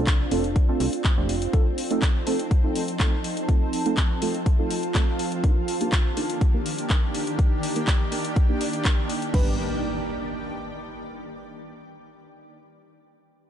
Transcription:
Already playing: analog synth bass C2, ambient pad C4 D4 F4
0.07 kick, clap, closed hi-hat
0.31 analog synth bass F1, synth stab A3 C4 D4 F4 A4, open hi-hat
0.44 closed hi-hat
0.56 kick, closed hi-hat
0.69 synth stab A3 C4 D4 F4 A4
0.80 analog synth bass C2, open hi-hat
0.93 closed hi-hat
1.04 kick, clap, closed hi-hat
1.17 analog synth bass F1, synth stab A3 C4 D4 F4 G4
1.29 open hi-hat
1.42 closed hi-hat
1.53 ambient pad F3 D#4 A4, synth stab A3 C4 D#4 F4 A4, kick, closed hi-hat
1.78 open hi-hat
1.91 synth stab A3 C4 D#4 F4 A4, closed hi-hat
2.02 kick, clap, closed hi-hat
2.27 synth stab A3 C4 D#4 F4 A4, open hi-hat
2.39 closed hi-hat
2.51 kick, closed hi-hat
2.64 synth stab A3 C4 D#4 F4 A4
2.75 open hi-hat
2.88 closed hi-hat
3.00 synth stab A3 C4 D#4 F4 A4, kick, clap, closed hi-hat
3.24 open hi-hat
3.37 closed hi-hat
3.49 synth stab A3 C4 D#4 F4 A4, ambient pad F4, kick, closed hi-hat
3.73 open hi-hat
3.86 synth stab A3 C4 D#4 F4 A4, closed hi-hat
3.97 kick, clap, closed hi-hat
4.22 synth stab A3 C4 D#4 F4 A4, open hi-hat
4.35 closed hi-hat
4.46 kick, closed hi-hat
4.59 synth stab A3 C4 D#4 F4 A4
4.71 open hi-hat
4.83 closed hi-hat
4.95 synth stab A3 C4 D#4 F4 A4, kick, clap, closed hi-hat
5.19 open hi-hat
5.32 closed hi-hat
5.44 ambient pad D#3 A#3 D4 G4, synth stab A#3 D4 D#4 G4 A#4, kick, closed hi-hat
5.68 open hi-hat
5.81 synth stab A#3 D4 D#4 G4 A#4, closed hi-hat
5.92 kick, clap, closed hi-hat
6.17 synth stab A#3 D4 D#4 G4 A#4, open hi-hat
6.30 closed hi-hat
6.41 kick, closed hi-hat
6.54 synth stab A#3 D4 D#4 G4 A#4
6.66 open hi-hat
6.78 closed hi-hat
6.90 synth stab A#3 D4 D#4 G4 A#4, kick, clap, closed hi-hat
7.15 open hi-hat
7.27 closed hi-hat
7.39 synth stab A#3 D4 D#4 G4 A#4, kick, closed hi-hat
7.63 open hi-hat
7.76 synth stab A#3 D4 D#4 G4 A#4, closed hi-hat
7.87 kick, clap, closed hi-hat
8.12 synth stab A#3 D4 D#4 G4 A#4, open hi-hat
8.25 closed hi-hat
8.36 kick, closed hi-hat
8.49 synth stab A#3 D4 D#4 G4 A#4
8.61 open hi-hat
8.73 closed hi-hat
8.85 synth stab A#3 D4 D#4 G4 A#4, kick, clap, closed hi-hat
9.10 open hi-hat
9.22 closed hi-hat
9.34 analog synth bass G1, synth stab G3 B3 D4 G4 B4, kick, crash, impact

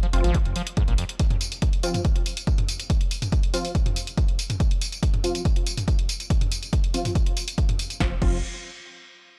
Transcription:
0.03 acid bass F3, closed hi-hat
0.13 detuned saw bass F1, acid bass F1, synth stab F3 C4 F4, open hi-hat
0.24 detuned saw bass G#1, acid bass F3, open hi-hat
0.35 acid bass F2, kick, closed hi-hat
0.45 detuned saw bass F1, closed hi-hat
0.56 acid bass F3, open hi-hat
0.67 closed hi-hat
0.77 acid bass G#2, kick, closed hi-hat
0.88 detuned saw bass G#1, acid bass A#2, closed hi-hat
0.98 acid bass F2, open hi-hat
1.09 closed hi-hat
1.19 kick, closed hi-hat, tambourine
1.30 closed hi-hat, mid tom
1.41 open hi-hat, tambourine
1.52 closed hi-hat, tambourine
1.62 kick, closed hi-hat, tambourine
1.73 closed hi-hat
1.83 synth stab F3 C4 F4, open hi-hat, tambourine
1.94 closed hi-hat, mid tom, tambourine
2.05 kick, closed hi-hat, tambourine
2.16 closed hi-hat
2.26 open hi-hat, tambourine
2.37 closed hi-hat, tambourine
2.47 kick, closed hi-hat, tambourine
2.58 closed hi-hat, mid tom
2.69 open hi-hat, tambourine
2.80 closed hi-hat, tambourine
2.90 kick, closed hi-hat, tambourine
3.01 closed hi-hat
3.11 open hi-hat, tambourine
3.22 closed hi-hat, mid tom, tambourine
3.32 kick, closed hi-hat, tambourine
3.43 closed hi-hat
3.54 synth stab F3 C4 F4, open hi-hat, tambourine
3.65 open hi-hat, tambourine
3.75 kick, closed hi-hat, tambourine
3.86 closed hi-hat, mid tom
3.96 open hi-hat, tambourine
4.07 closed hi-hat, tambourine
4.18 kick, closed hi-hat, tambourine
4.28 closed hi-hat
4.39 open hi-hat, tambourine
4.50 closed hi-hat, mid tom, tambourine
4.60 kick, closed hi-hat, tambourine
4.71 closed hi-hat
4.81 open hi-hat, tambourine
4.92 closed hi-hat, tambourine
5.03 kick, closed hi-hat, tambourine
5.14 closed hi-hat, mid tom
5.24 synth stab F3 C4 F4, open hi-hat, tambourine
5.35 closed hi-hat, tambourine
5.45 kick, closed hi-hat, tambourine
5.56 closed hi-hat
5.66 open hi-hat, tambourine
5.77 closed hi-hat, mid tom, tambourine
5.88 kick, closed hi-hat, tambourine
5.99 closed hi-hat
6.09 open hi-hat, tambourine
6.20 closed hi-hat, tambourine
6.30 kick, closed hi-hat, tambourine
6.41 closed hi-hat, mid tom
6.52 open hi-hat, tambourine
6.63 closed hi-hat, tambourine
6.73 kick, closed hi-hat, tambourine
6.84 closed hi-hat
6.94 synth stab F3 C4 F4, open hi-hat, tambourine
7.05 mid tom, open hi-hat, tambourine
7.15 kick, closed hi-hat, tambourine
7.26 closed hi-hat
7.37 open hi-hat, tambourine
7.48 closed hi-hat, tambourine
7.58 kick, closed hi-hat, tambourine
7.69 closed hi-hat, mid tom
7.79 open hi-hat, tambourine
7.90 closed hi-hat, tambourine
8.00 detuned saw bass F1, synth stab F3 C4 F4, kick, snare
8.22 detuned saw bass F1, synth stab F3 C4 F4, kick, crash

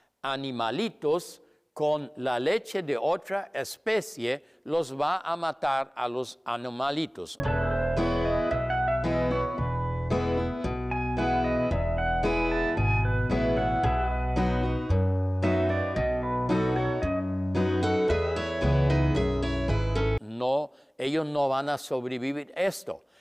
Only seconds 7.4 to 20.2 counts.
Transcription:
7.43 upright bass E1, steel-string acoustic guitar E2, pedal steel guitar A4 B4 C#5
7.48 pedal steel guitar E5
7.66 pedal steel guitar G#4
7.71 pedal steel guitar B4 C5
7.96 steel-string acoustic guitar E3 G#3 B3 E4, honky-tonk piano E4 G#4 B4, pedal steel guitar C#5
8.25 pedal steel guitar D#5
8.51 upright bass B1, steel-string acoustic guitar B2, pedal steel guitar E5
8.70 pedal steel guitar F#5
8.88 pedal steel guitar E5
9.03 steel-string acoustic guitar E3 G#3 B3 E4, honky-tonk piano E4 G#4 B4, pedal steel guitar D#5
9.31 steel-string acoustic guitar B3 E4, pedal steel guitar C#5
9.58 upright bass E1, steel-string acoustic guitar E2, pedal steel guitar B4
10.10 steel-string acoustic guitar E3 G#3 B3 E4, honky-tonk piano E4 G#4 B4
10.37 steel-string acoustic guitar B3 E4
10.64 upright bass B1, steel-string acoustic guitar B2
10.91 pedal steel guitar G#5
11.17 steel-string acoustic guitar E3 G#3 B3 E4, honky-tonk piano E4 G#4 B4, pedal steel guitar F#5
11.44 pedal steel guitar D#5
11.71 upright bass E1, steel-string acoustic guitar E2, pedal steel guitar E5
11.98 pedal steel guitar F#5
12.23 steel-string acoustic guitar E3 G#3 B3 E4, honky-tonk piano E4 G#4 B4, pedal steel guitar G#5
12.52 pedal steel guitar A5
12.77 upright bass G#1, steel-string acoustic guitar B2, pedal steel guitar G#5
13.05 pedal steel guitar B4
13.30 upright bass A1, steel-string acoustic guitar E3 G#3 B3 E4, honky-tonk piano E4 G#4 C#5, pedal steel guitar E5
13.56 steel-string acoustic guitar B3 E4, pedal steel guitar F#5
13.83 upright bass B1, steel-string acoustic guitar B2, pedal steel guitar G#4 B4 E5
14.06 pedal steel guitar F#4 D#5
14.36 steel-string acoustic guitar F#3 B3 D#4 F#4, honky-tonk piano D#4 F#4 B4
14.63 steel-string acoustic guitar D#4 F#4
14.89 upright bass F#2, steel-string acoustic guitar F#2
15.42 steel-string acoustic guitar F#3 B3 D#4 F#4, honky-tonk piano D#4 F#4 B4, pedal steel guitar E5
15.69 steel-string acoustic guitar D#4 F#4, pedal steel guitar D5
15.96 upright bass B1, steel-string acoustic guitar B2, pedal steel guitar D#5
16.23 pedal steel guitar B4
16.49 steel-string acoustic guitar F#3 B3 D#4 F#4, honky-tonk piano D#4 F#4 A4, pedal steel guitar A4
16.76 steel-string acoustic guitar D#4 F#4, pedal steel guitar C#5
17.02 upright bass F#2, steel-string acoustic guitar F#2, pedal steel guitar D#5
17.55 steel-string acoustic guitar F#3 B3 D#4 F#4, honky-tonk piano D#4 F#4 B4
17.82 steel-string acoustic guitar D#4 F#4 A4 F#5
18.08 steel-string acoustic guitar E2 G#4 E5, upright bass E2, pedal steel guitar F#4 B4 D#5
18.31 pedal steel guitar G#4 E5
18.36 steel-string acoustic guitar E4 C#5
18.61 upright bass C#2, steel-string acoustic guitar E3 G#3 B3 E4, honky-tonk piano E4 G#4 B4
18.90 steel-string acoustic guitar D#4 B4
19.15 upright bass B1, steel-string acoustic guitar F#2 G#4 E5
19.42 steel-string acoustic guitar E4 C#5
19.68 upright bass G#1, steel-string acoustic guitar G#2 E4 B4, honky-tonk piano E4 G#4 B4
19.95 steel-string acoustic guitar C#4 A4

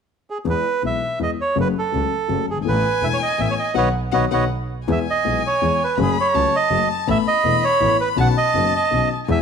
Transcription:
0.30 bandoneon G#4
0.45 grand piano E2 E3 G#3 B3 G#4, double bass E2
0.50 bandoneon B4
0.83 grand piano B1 B2 E3 G#3 B3 G#4, double bass B1, bandoneon E5
1.19 grand piano E2 E3 G#3 B3 G#4, double bass E2, bandoneon D#5
1.41 bandoneon C#5
1.56 double bass F#1, grand piano F#2 F#3 A3 C#4 G#4
1.61 bandoneon B4
1.79 bandoneon A4
1.92 grand piano C#2 C#3 F#3 A3 C#4 G#4, double bass C#2
2.28 double bass F#1, grand piano F#2 F#3 A3 C#4 G#4
2.49 grand piano F#1, double bass G1, bandoneon G#4
2.56 grand piano G1
2.61 grand piano G#1 E3
2.65 grand piano A1 A2 A3 B3 A4, double bass A1, bandoneon B4, violin G#5
3.01 grand piano E1 E2 E3 A3 B3 A4, double bass E1, bandoneon E5
3.13 bandoneon C#5
3.22 bandoneon D#5
3.38 grand piano A1 A2 E3 A3 B3 A4, double bass A1, bandoneon E5
3.51 bandoneon C#5
3.59 bandoneon D#5
3.74 double bass B1, grand piano D#3 F#3 B3, bandoneon B4 C#5 D#5, violin F#5
4.12 double bass B1, grand piano D#3 F#3 B3, bandoneon B4 C#5 D#5, violin F#5
4.31 double bass B1, grand piano D#3 F#3 B3, bandoneon B4 C#5 D#5, violin F#5
4.87 grand piano E2 E3 G#3 B3 G#4, double bass E2, violin G#5
4.92 bandoneon E5
5.10 bandoneon D#5
5.25 grand piano B1 B2 E3 G#3 B3 G#4, double bass B1
5.47 bandoneon C#5
5.62 grand piano E2 E3 G#3 B3 G#4, double bass E2
5.84 bandoneon B4
5.98 double bass F#1, grand piano F#2 F#3 A3 C#4 G#4, violin B5
6.02 bandoneon G#4
6.20 bandoneon C#5
6.34 grand piano C#2 C#3 F#3 A3 C#4 G#4, double bass C#2, violin A5
6.56 bandoneon D#5
6.71 double bass F#1, grand piano F#2 F#3 A3 C#4 G#4
7.07 grand piano A1 A2 E3 A3 B3 A4, double bass A1, bandoneon E5, violin B5
7.27 bandoneon D#5
7.44 grand piano E1 E2 E3 A3 B3 A4, double bass E1
7.64 bandoneon C#5
7.80 grand piano A1 A2 E3 A3 B3 A4, double bass A1
8.01 bandoneon B4
8.16 grand piano B1 B2 D#3 B3 C#4 F#4, double bass B1, violin A5
8.20 bandoneon F#5
8.37 bandoneon D#5
8.53 grand piano F#1 F#2 D#3 B3 C#4 F#4, double bass F#1
8.76 bandoneon D#5
8.91 grand piano B1 B2 D#3 B3 C#4 F#4, double bass B1
9.28 grand piano E2 E3 G#3 B3 G#4, double bass E2, bandoneon E5, violin G#5

